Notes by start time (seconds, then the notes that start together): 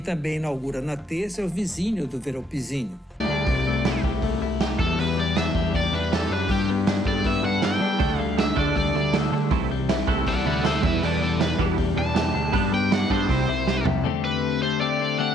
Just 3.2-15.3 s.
Already playing: A3 G4 D5
3.28 D2 D4
3.46 C2 C3, kick, open hi-hat
3.67 A3
3.85 E4, snare, open hi-hat
4.03 C2 G4, kick
4.22 A3, kick, open hi-hat
4.41 C2 E4
4.60 G4, snare, open hi-hat
4.79 E2 A4, kick
4.98 E2 B4, open hi-hat
5.17 G3 D5
5.36 D4 E5, snare, open hi-hat
5.55 E2 G4, kick
5.74 G3 D5, kick, open hi-hat
5.92 E2 D4 B4
6.12 G4 A4, snare, open hi-hat
6.30 F#2 D4 B4
6.49 G2 G3 G4, kick, open hi-hat
6.70 B3
6.87 D4, snare, open hi-hat
7.05 G2 A4 D5, kick
7.24 B3 E5, kick, open hi-hat
7.43 G2 D4 F#5
7.62 A4 G5, snare, open hi-hat
7.81 G3 D4
7.99 D2 D3 A3 D4, kick, open hi-hat
8.19 D3 G3 A3 F5
8.38 D3 A3 D4 E5, snare, open hi-hat
8.56 D2 D3 A3 D4 A4 D5, kick
8.75 D3 G3 A3 D5, kick, open hi-hat
8.94 D2 D3 A3 D4
9.13 D3 A3 A4, snare, open hi-hat
9.32 D3 A3 D4
9.51 C2 C3 E3 A3, kick, open hi-hat
9.70 C3 E3 G3
9.89 C3 E3 E4, snare, open hi-hat
10.07 C2 C3 E3 A3 A4, kick
10.27 C3 E3 G3 D5 F#5, kick, open hi-hat
10.45 D2 C3 E3 E4 D5 F#5
10.63 C3 E3 A4 C5 E5, snare, open hi-hat
10.82 E2 B2 E3 B4 E5, kick
11.01 E2 B2 E3 A4 D5, open hi-hat
11.21 E2 B2 G3 A4 D5
11.40 E2 B2 D4 B4, snare, open hi-hat
11.59 E2 B2 E3 G4, kick
11.78 E2 B2 G3, kick, open hi-hat
11.96 E2 B2 D4 A5
12.15 E2 B2 G4, snare, open hi-hat
12.34 D2 E2 B2 D4
12.53 G2 G3 B3 D4, kick, open hi-hat
12.72 G3 B3 G5
12.91 G3 B3 D4 F#5, snare, open hi-hat
13.10 G2 G3 B3 D4 A4 C5, kick
13.29 C2 C3 G3 C4, kick, open hi-hat
13.48 C2 C3 G3 E4
13.67 C3 G3 G4, snare
13.85 C2 C3 G3 E4, floor tom
14.04 D3 A3 C4 G4
14.25 B4
14.62 A3 C4 G4 C5
14.80 D3 A3 C4 G4 D5
15.00 A3 C4 G4
15.18 D3 A3 C4 G4 F#5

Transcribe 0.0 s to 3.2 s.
também inaugura na terça é o vizinho do Veropezinho,